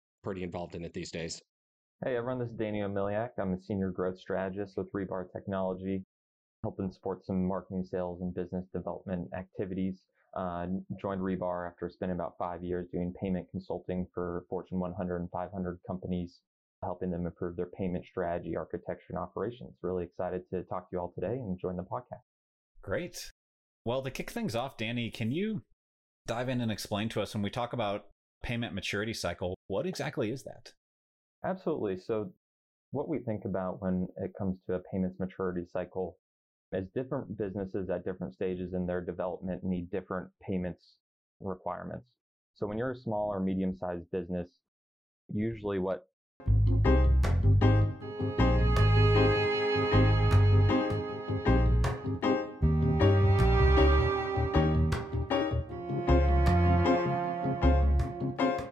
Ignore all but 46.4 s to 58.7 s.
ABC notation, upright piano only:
X:1
M:4/4
L:1/16
Q:1/4=78
K:Ab
V:1 name="Upright piano"
z2 [EGAc] z3 [EGAc] z2 [Ac] [EGAc] z3 [EGAc] [Ac] | z2 [EGAc] z3 [EGAc] z2 [Ac] [EGAc] z3 [EGAc] [Ac] | z2 [EGBd] z3 [EGBd] z2 [Bd] [EGBd] z3 [EGBd] [Bd] | z2 [DFAc] z3 [DFAc] z2 [Ac] [DFAc] z3 [DFAc] [Ac] |]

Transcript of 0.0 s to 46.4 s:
Pretty involved in it these days. Hey everyone, this is Danny Omiliak. I'm a senior growth strategist with Rebar Technology, helping support some marketing, sales, and business development activities. Uh, joined Rebar after spending about five years doing payment consulting for Fortune 100 and 500 companies helping them improve their payment strategy, architecture, and operations. Really excited to talk to you all today and join the podcast. Great. Well, to kick things off, Danny, can you dive in and explain to us when we talk about payment maturity cycle, what exactly is that? Absolutely. So, what we think about when it comes to a payments maturity cycle is different businesses at different stages in their development need different payments requirements. So, when you're a small or medium sized business, usually what